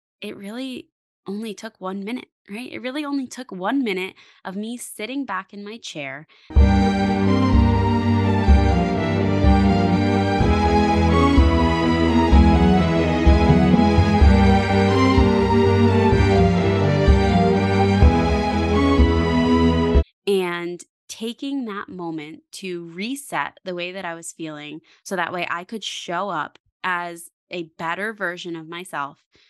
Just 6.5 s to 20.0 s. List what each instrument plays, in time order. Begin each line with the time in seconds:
6.55 double bass section G2, cello section G3, viola section A#3 D4, french horn section A#3 D4, violin section G4 A#4 G5, taiko
6.81 viola section G3 A#3, violin section G4 A#4
7.04 double bass section G2, viola section A#3 D4, violin section G4 A#4
7.28 viola section G3 A#3, cello section C4, violin section C6
7.32 violin section G4 A#4
7.52 double bass section G2, cello section A#3, viola section A#3 D4, violin section G4 A#4 A#5, taiko
7.77 viola section G3 A#3, violin section G4 A#4
8.01 double bass section G2, viola section A#3 D4, violin section G4 A#4
8.25 viola section G3 A#3, cello section A3, violin section G4 A#4 A5
8.47 double bass section G2, cello section G3, viola section A#3 D4, violin section G4 A#4 G5, taiko
8.71 cello section F3, viola section G3 A#3, violin section G4 A#4 F5
8.97 double bass section G2, cello section E3, viola section A#3 D4, violin section G4 A#4 E5
9.20 cello section D3, viola section G3 A#3, violin section G4 A#4 D5
9.43 double bass section G2, cello section G3, viola section A#3 D4, violin section G4 A#4 G5, taiko
9.68 cello section F3, viola section G3 A#3, violin section G4 A#4 F5
9.92 double bass section G2, cello section G3, viola section A#3 D4, violin section G4 A#4 G5
10.18 viola section G3 A#3, violin section G4 A#4
10.40 double bass section E2, cello section G#3, viola section G#3 E4, french horn section B3 E4, violin section B4 G#5, taiko
10.65 viola section B3 G#4, violin section G#4 E5
10.89 double bass section E2, viola section G#3 E4, violin section B4
11.12 viola section B3 G#4, cello section C#4, violin section G#4 E5 C#6
11.36 double bass section E2, viola section G#3 E4, cello section B3, violin section B4 B5, taiko
11.60 viola section B3 G#4, violin section G#4 E5
11.83 double bass section E2, viola section G#3 E4, violin section B4
12.06 cello section A#3, viola section B3 G#4, violin section G#4 E5 A#5
12.31 double bass section E2, cello section G#3, viola section G#3 E4, violin section B4 G#5, taiko
12.54 cello section F#3, viola section B3 G#4, violin section G#4 E5 F#5
12.78 double bass section E2, cello section E3, viola section G#3 E4, violin section B4 E5
13.01 cello section D#3, viola section B3 G#4, violin section G#4 D#5 E5
13.25 double bass section E2, viola section G#3 E4, cello section G#3, violin section B4 G#5, taiko
13.50 cello section F#3, viola section B3 G#4, violin section G#4 E5 F#5, taiko mid
13.73 double bass section E2, viola section G#3 E4, cello section G#3, violin section B4 G#5, taiko high
13.98 viola section B3 G#4, violin section G#4 E5, taiko low
14.21 double bass section G2, cello section G3, viola section A#3 D4, french horn section A#3 G4, violin section G4 A#4 G5, taiko
14.45 viola section G3 A#3, violin section G4 A#4
14.68 double bass section G2, viola section A#3 D4, violin section G4 A#4
14.92 viola section G3 A#3, cello section C4, violin section G4 A#4 C6
15.15 double bass section G2, viola section A#3 D4, cello section A#3, violin section G4 A#4 A#5, taiko
15.41 viola section G3 A#3, violin section G4 A#4
15.64 double bass section G2, viola section A#3 D4, violin section G4 A#4
15.89 viola section G3 A#3, cello section A3, violin section G4 A#4 A5
16.12 double bass section G2, cello section G3, viola section A#3 D4, violin section G4 A#4 G5, taiko
16.35 cello section F3, viola section G3 A#3, violin section G4 A#4 F5
16.59 double bass section G2, cello section E3, viola section A#3 D4, violin section G4 A#4 E5
16.83 cello section D3, viola section G3 A#3, violin section G4 A#4 D5
17.08 double bass section G2, cello section G3, viola section A#3 D4, violin section G4 A#4 G5, taiko
17.31 cello section F3, viola section G3 A#3, violin section G4 A#4 F5
17.53 double bass section G2, cello section G3, viola section A#3 D4, violin section G4 G5
17.58 violin section A#4
17.79 viola section G3 A#3, violin section G4 A#4
18.01 double bass section E2, cello section G#3, viola section B3 E4, french horn section B3 G#4, violin section B4 G#5, taiko
18.27 viola section G#3 B3, violin section G#4 E5
18.50 double bass section E2, viola section B3 E4, violin section B4
18.74 viola section G#3 B3, cello section C#4, violin section G#4 E5 C#6
18.97 double bass section E2, cello section B3, viola section B3 E4, violin section B5, taiko
19.02 violin section B4
19.23 viola section G#3 B3, violin section G#4 E5
19.47 double bass section E2, viola section B3 E4, violin section B4
19.70 viola section G#3 B3, violin section G#4 E5
19.94 double bass section E2, cello section E3, viola section B3 E4, violin section B4 E5, taiko